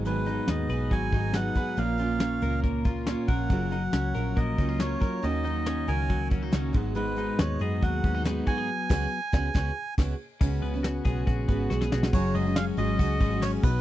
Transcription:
<<
  \new Staff \with { instrumentName = "Melodica" } { \time 4/4 \key fis \major \tempo 4 = 139 b'4 dis''4 gis''4 fis''4 | eis''2 r4. fis''8~ | fis''2 dis''4 cis''4 | dis''4. gis''4 r4. |
b'4 cis''8 dis''8 fis''4 r8 gis''8~ | gis''2. r4 | r1 | cis''8 dis''8 eis''8 dis''4. cis''8 b'8 | }
  \new Staff \with { instrumentName = "Clean electric guitar" } { \time 4/4 \key fis \major gis,8 dis'8 b8 b'8 fis8 dis'8 b8 b'8 | ais,8 eis'8 cis'8 ais'8 ais8 eis'8 cis'8 ais'8 | fis8 dis'16 r16 cis'8 ais'8 ais8 dis'16 eis'16 cis'8 ais'8 | dis8 dis'8 cis'8 ais'8 fis8 cis'16 dis'16 cis'8 gis,8 |
gis,8 dis'8 b8 gis'8 fis8 cis'16 dis'16 b8 fis'16 gis'16 | r1 | cis8 b8 fis'8 gis'8 fis'8 b8 fis'16 gis'16 fis'8 | fis8 gis8 cis'8 gis8 fis'8 gis8 cis'8 b,8 | }
  \new Staff \with { instrumentName = "Steel-string acoustic guitar" } { \time 4/4 \key fis \major <gis, dis fis b dis' gis'>8 <fis b dis' gis'>4 <fis b dis' gis'>4 <fis b dis' gis'>8 <fis b dis' gis'>8 <fis b dis' gis'>8 | <ais, eis ais cis' eis' ais'>8 <ais cis' eis' ais'>4 <ais cis' eis' ais'>4 <ais cis' eis' ais'>8 <ais cis' eis' ais'>8 <ais cis' eis' ais'>8 | <fis, cis fis cis' eis' ais'>8 <fis cis' ais'>4 <fis cis' eis' ais'>4 <fis cis' eis' ais'>8 <fis cis' eis' ais'>8 <fis cis' eis' ais'>8 | <dis fis ais cis' fis'>8 <fis ais cis' fis'>4 <fis ais cis' fis'>4 <fis ais cis' fis'>8 <fis ais cis' fis'>8 <gis b dis' fis'>8 |
<gis b dis' fis'>8 <gis b dis' fis'>4 <gis b dis' fis'>4 <gis b dis' fis'>8 <gis b dis' fis'>8 <gis b dis' fis'>8 | r8 <gis b cis' fis'>8 r8 <gis b cis' fis'>8 <gis b cis' fis'>8 r8 <gis b cis' fis'>8 r8 | <cis gis b cis' fis'>8. <b cis' fis'>8. <gis b cis' fis'>4 <gis b cis' fis'>8 <gis b cis' fis'>4 | <fis, cis fis cis' fis' gis'>8. <fis cis' fis' gis'>8. <fis cis' fis' gis'>8 <fis cis' fis' gis'>8. <fis cis' fis' gis'>8. <fis b dis' b'>8 | }
  \new Staff \with { instrumentName = "Picked electric bass" } { \clef bass \time 4/4 \key fis \major gis,,4 dis,8 b,,8 gis,,8 gis,,4 r8 | ais,,4. cis,4.~ cis,16 r16 ais,,8 | fis,,4 cis,8 ais,,8 ais,,8 cis,4 r8 | dis,4. cis,4. cis,8 gis,,8~ |
gis,,4 dis,8 fis,8 dis,8 dis,4 r8 | r8 cis,8 r8 cis,8 cis,8 r8 cis,8 r8 | cis,8 cis,4 b,,8 ais,,8 gis,,8 b,,8 b,,8 | fis,,8 fis,,4 gis,,8 cis,8 gis,,4 b,,8 | }
  \new DrumStaff \with { instrumentName = "Drums" } \drummode { \time 4/4 hh8 hh8 <hh sn>8 hh8 <hh bd>8 <hh bd>8 <hh sn>8 <hh bd>8 | hh8 hh8 <hh sn>8 hh8 <hh bd>8 <hh bd>8 <hh sn>8 <hho bd>8 | <hh bd>8 hh8 <hh sn>8 hh8 <hh bd>8 <hh bd>8 <hh sn>8 <hh bd>8 | hh8 hh8 <hh sn>8 hh8 <hh bd>8 <hh bd>8 <hh sn>8 <hh bd>8 |
hh8 hh8 <hh sn>8 hh8 <hh bd>8 <hh bd>8 <hh sn>8 <hh bd>8 | r8 <cymc bd sn>8 r8 <bd sn>8 <bd sn>4 <cymc bd sn>4 | <cymc bd>8 hh8 <hh sn>8 <hh bd>8 <hh bd>8 <hh bd>8 sn16 sn16 sn16 sn16 | <cymc bd>8 cymr8 <cymr sn>8 cymr8 <bd cymr>8 <bd cymr>8 <cymr sn>8 <cymc bd>8 | }
>>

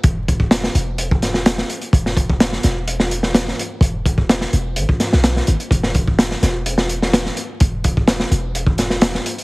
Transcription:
<<
  \new Staff \with { instrumentName = "808-style bass" } { \clef bass \time 4/4 \key b \phrygian \tempo 4 = 127 e,,4~ e,,16 r16 e,,4.~ e,,16 r8. | e,,4~ e,,16 r16 e,,4.~ e,,16 r8. | e,,4~ e,,16 r16 e,,8 gis,,16 r8 b,,8 r16 gis,,16 r16 | e,,4~ e,,16 r16 e,,4.~ e,,16 r8. |
e,,4~ e,,16 r16 e,,4.~ e,,16 r8. | }
  \new DrumStaff \with { instrumentName = "Drums" } \drummode { \time 4/4 <hh bd>8 <hh bd>16 bd16 <hh sn>16 sn16 hh8 hh16 bd16 <hh sn>16 sn16 <hh sn>16 sn16 hh16 hh16 | <hh bd>16 sn16 <hh bd>16 bd16 <hh sn>16 sn16 <hh sn>8 hh16 sn16 hh16 sn16 <hh sn>16 sn16 hh8 | <hh bd>8 <hh bd>16 bd16 <hh sn>16 sn16 hh8 hh16 bd16 <hh sn>16 sn16 <hh sn>16 sn16 hh16 hh16 | <hh bd>16 sn16 <hh bd>16 bd16 <hh sn>16 sn16 <hh sn>8 hh16 sn16 hh16 sn16 <hh sn>16 sn16 hh8 |
<hh bd>8 <hh bd>16 bd16 <hh sn>16 sn16 hh8 hh16 bd16 <hh sn>16 sn16 <hh sn>16 sn16 hh16 hh16 | }
>>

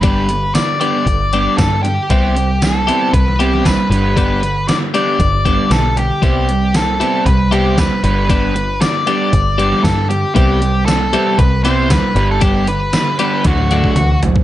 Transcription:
<<
  \new Staff \with { instrumentName = "Lead electric guitar" } { \time 4/4 \key g \major \tempo 4 = 116 b'4 d''8 d''4. a'8 g'8 | g'4 a'4 b'8 g'8 b'8 b'8 | b'4 d''8 d''4. a'8 g'8 | g'4 a'4 b'8 g'8 b'8 b'8 |
b'4 d''8 d''4. a'8 g'8 | g'4 a'4 b'8 c''8 b'8. a'16 | g'8 b'4 b'8 fis'4. r8 | }
  \new Staff \with { instrumentName = "Clean electric guitar" } { \time 4/4 \key g \major <g b d' g'>8 r4 <g b d' g'>8 r8 <g b d' g'>8 r4 | <g b e' g'>8 r4 <g b e' g'>8 r8 <g b e' g'>8 r4 | <g b d' g'>8 r4 <g b d' g'>8 r8 <g b d' g'>8 r4 | <g b e' g'>8 r4 <g b e' g'>8 r8 <g b e' g'>8 r4 |
<g b d' g'>8 r4 <g b d' g'>8 r8 <g b d' g'>8 r4 | <g b e' g'>8 r4 <g b e' g'>8 r8 <g b e' g'>8 r4 | <g b d' g'>8 r4 <g b d' g'>8 r8 <d a d' fis'>8 r4 | }
  \new Staff \with { instrumentName = "Overdriven electric guitar" } { \clef bass \time 4/4 \key g \major <g, d g>8 <g, d>8 <g, d>8 <g, d g>8 <g, d>8 <g, d g>8 <g, d>8 <g, d>8 | <c g c'>8 <c g>8 <c g>8 <c g c'>8 <c g>8 <c g c'>8 <c g>8 <g, d g>8 | <g, d g>8 <g, d>8 <g, d>8 <g, d g>8 <g, d>8 <g, d g>8 <g, d>8 <g, d>8 | <c g c'>8 <c g>8 <c g>8 <c g c'>8 <c g>8 <c g c'>8 <c g>8 <g, d g>8 |
<g, d g>8 <g, d>8 <g, d>8 <g, d g>8 <g, d>8 <g, d g>8 <g, d>8 <g, d>8 | <c g c'>8 <c g>8 <c g>8 <c g c'>8 <c g>8 <c g c'>8 <c g>8 <g, d g>8 | <g, d g>8 <g, d>8 <g, d>8 <g, d g>8 <d fis a>8 <d fis a>8 <d fis>8 <d fis>8 | }
  \new Staff \with { instrumentName = "Picked electric bass" } { \clef bass \time 4/4 \key g \major g,,4. r8 g,,4 g,4 | c,2 c,4 aes,,16 r16 g,,8~ | g,,4. r8 g,,4 b,,4 | c,2 c,4 d,16 r16 g,,8~ |
g,,4. r8 g,,4 g,4 | c,2 c,4 d,16 r16 g,,8~ | g,,4. r8 d,4 d,4 | }
  \new DrumStaff \with { instrumentName = "Drums" } \drummode { \time 4/4 <hh bd>8 hh8 <hh sn tamb>8 hh8 <hh bd>8 hh8 <hh bd sn tamb>8 hh8 | <hh bd>8 hh8 <hh sn tamb>8 hh8 <hh bd>16 sn16 hh16 sn16 <hh bd sn tamb>8 hh8 | <hh bd>8 hh8 <hh sn tamb>8 hh8 <hh bd>8 <hh bd>8 <hh sn tamb>8 hh8 | <hh bd>8 hh8 <hh sn tamb>8 hh8 <hh bd>8 hh8 <hh bd sn tamb>8 hh8 |
<hh bd>8 hh8 <hh sn tamb>8 hh8 <hh bd>8 hh16 sn16 <hh bd sn tamb>8 hh8 | <hh bd>8 hh8 <hh sn tamb>8 hh8 <hh bd>8 hh8 <hh bd sn tamb>8 hh8 | <hh bd>8 hh8 <hh sn tamb>8 hh8 <hh bd sn>16 tommh16 hh16 bd16 <hh toml>8 <hh tomfh>16 bd16 | }
>>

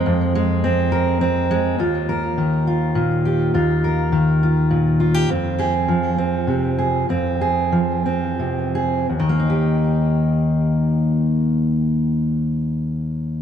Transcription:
\new Staff \with { instrumentName = "Steel-string acoustic guitar" } { \time 6/8 \key ees \major \tempo 4. = 67 << { <aes c'>8 aes8 c'8 bes'8 c'8 aes8 | f'8 bes'4 f'4 g'8 | f'8 bes'4 f'4 f'16 g'16 | c'8 aes'4 c'4 aes'8 |
c'8 aes'4 c'4 aes'8 | <ees bes ees' g'>2.~ | <ees bes ees' g'>2. | } \\ { f,2. | ees,4 ees4 bes,4 | ees,4 ees4 bes,4 | f,4 f4 c4 |
f,4 f4 c4 | ees,2.~ | ees,2. | } >> }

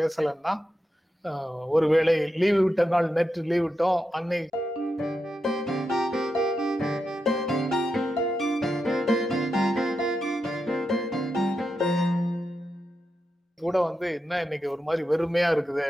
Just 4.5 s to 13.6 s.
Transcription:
<<
  \new Staff \with { instrumentName = "Violin" } { \time 4/4 \key bes \major \tempo 4 = 132 r2 c'''8 f''8 bes''8 r8 | r2 c'''8 f''8 bes''8 r8 | r8 d'''8 f''8 r8 c'''8 f''8 bes''8 r8 | r8 d'''8 f''8 r8 c'''8 f''8 bes''8 r8 |
bes''8 r2. r8 | }
  \new Staff \with { instrumentName = "Grand piano" } { \time 4/4 \key bes \major f''8 r8 d''8 r8 c''8 r8 g''8 bes'8 | f''8 r8 d''8 r8 c''8 r8 g''8 bes'8 | f''8 r8 d''8 bes'8 c''8 r8 g''8 bes'8 | f''8 r8 d''8 bes'8 c''8 r8 g''8 bes'8 |
c''8 r2. r8 | }
  \new Staff \with { instrumentName = "Soprano saxophone" } { \time 4/4 \key bes \major g'8 g'8 g'8 g'8 g'8 g'8 g'8 g'8 | g'8 g'8 g'8 g'8 g'8 g'8 g'8 r8 | f'8 f'8 f'8 f'8 f'8 f'8 f'8 f'8 | f'8 f'8 f'8 f'8 f'8 f'8 f'8 r8 |
r1 | }
  \new Staff \with { instrumentName = "Marimba" } { \time 4/4 \key bes \major bes'8 d'8 r4. c'8 f'8 r8 | bes'8 d'8 r4. c'8 f'8 r8 | bes'8 d'8 f'8 r8 bes'8 c'8 f'8 r8 | bes'8 d'8 f'8 r8 bes'8 c'8 f'8 r8 |
f'8 r2. r8 | }
  \new Staff \with { instrumentName = "Cello" } { \clef bass \time 4/4 \key bes \major r4 d8 r8 bes8 d8 r8 c'8 | r4 d8 r8 bes8 d8 r8 c'8 | r4 d8 c'8 bes8 d8 g8 c'8 | r4 d8 c'8 bes8 d8 g8 c'8 |
f8 r2. r8 | }
>>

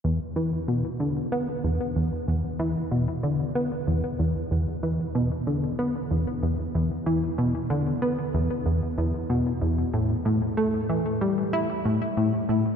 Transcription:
\new Staff \with { instrumentName = "Analog synth bass" } { \clef bass \time 4/4 \key e \minor \tempo 4 = 94 e,16 r16 e8 b,16 r16 d8 b16 r16 e,16 r16 e,16 r16 e,16 r16 | e8 b,16 r16 d8 b16 r16 e,16 r16 e,16 r16 e,16 r16 e8 | b,16 r16 d8 b16 r16 e,16 r16 e,16 r16 e,16 r16 e8 b,16 r16 | d8 b16 r16 e,16 r16 e,16 r16 e,16 r16 b,8 e,8 a,8 |
a,16 r16 a8 e16 r16 g8 e'16 r16 a,16 r16 a,16 r16 a,16 r16 | }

